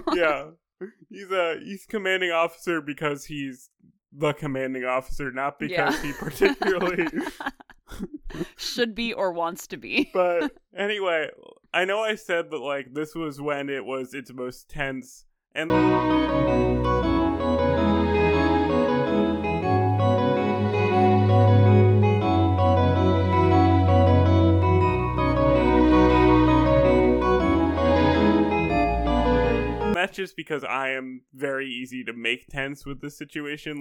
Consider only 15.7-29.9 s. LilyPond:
<<
  \new Staff \with { instrumentName = "Marimba" } { \time 7/8 \key b \major \tempo 4 = 162 b''8 cis'''8 b''8 dis''8 cis''8 b'8 cis'''8 | e''8 gis''8 e''8 cis''8 b'8 gis'8 gis''8 | e''8 gis''8 e''8 cis''8 b'8 gis'8 gis''8 | fis''8 gis''8 fis''8 cis''8 b'8 gis'8 gis''8 |
fis''8 gis''8 fis''8 cis''8 b'8 gis'8 gis''8 | fis''8 b''8 fis''8 dis''8 cis''8 b'8 b''8 | fis''8 b''8 fis''8 dis''8 cis''8 b'8 b''8 | b''8 cis'''8 b''8 dis''8 cis''8 b'8 cis'''8 |
b''8 cis'''8 b''8 dis''8 cis''8 b'8 cis'''8 | e''8 gis''8 e''8 cis''8 b'8 gis'8 gis''8 | eis''8 gis''8 eis''8 b'8 ais'8 gis'8 gis''8 | }
  \new Staff \with { instrumentName = "Clean electric guitar" } { \time 7/8 \key b \major fis'8 r8 dis''8 cis''8 fis'8 r8 b'8 | e'8 r8 cis''8 b'8 e'8 r8 gis'8 | e'8 r8 cis''8 b'8 e'8 r8 gis'8 | fis'8 r8 cis''8 b'8 fis'8 r8 gis'8 |
fis'8 r8 cis''8 b'8 fis'8 r8 gis'8 | e'8 r8 cis''8 b'8 e'8 r8 fis'8 | e'8 r8 cis''8 b'8 e'8 r8 fis'8 | fis'8 r8 dis''8 cis''8 fis'8 r8 b'8 |
fis'8 r8 dis''8 cis''8 fis'8 r8 b'8 | e'8 r8 cis''8 b'8 e'8 r8 gis'8 | gis'8 r8 d''8 b'8 gis'8 r8 ais'8 | }
  \new Staff \with { instrumentName = "String section" } { \time 7/8 \key b \major <dis' b'>2. r8 | <dis' gis'>2.~ <dis' gis'>8~ | <dis' gis'>2. r8 | <fis' b'>2.~ <fis' b'>8~ |
<fis' b'>2. r8 | <e' b'>2.~ <e' b'>8~ | <e' b'>2. r8 | <dis' b'>2.~ <dis' b'>8~ |
<dis' b'>2. r8 | <dis' gis'>2. r8 | <d' gis'>2. r8 | }
  \new Staff \with { instrumentName = "French horn" } { \time 7/8 \key b \major dis'2. r8 | gis'2.~ gis'8~ | gis'2. r8 | fis'2.~ fis'8~ |
fis'2. r8 | e'2.~ e'8~ | e'2. r8 | dis'2.~ dis'8~ |
dis'2. r8 | dis'2. r8 | d'2. r8 | }
  \new Staff \with { instrumentName = "Pipe organ" } { \clef bass \time 7/8 \key b \major dis'8 r8 cis'8 cis8 b8 r8 fis8 | cis'8 r8 b8 cis8 gis8 r8 e8 | cis'8 r8 b8 cis8 gis8 r8 e8 | cis'8 r8 b8 cis8 gis8 r8 fis8 |
cis'8 r8 b8 cis8 gis8 r8 fis8 | cis'8 r8 b8 cis8 fis8 r8 e8 | cis'8 r8 b8 cis8 fis8 r8 e8 | dis'8 r8 cis'8 cis8 b8 r8 fis8 |
dis'8 r8 cis'8 cis8 b8 r8 fis8 | cis'8 r8 b8 cis8 gis8 r8 e8 | d'8 r8 b8 d8 ais8 r8 gis8 | }
  \new Staff \with { instrumentName = "Double bass section" } { \clef bass \time 7/8 \key b \major b,,2.~ b,,8 | e,2.~ e,8~ | e,2.~ e,8 | gis,2.~ gis,8~ |
gis,2.~ gis,8 | fis,2.~ fis,8~ | fis,2.~ fis,8 | b,,2.~ b,,8~ |
b,,2.~ b,,8 | e,2.~ e,8 | ais,,2.~ ais,,8 | }
>>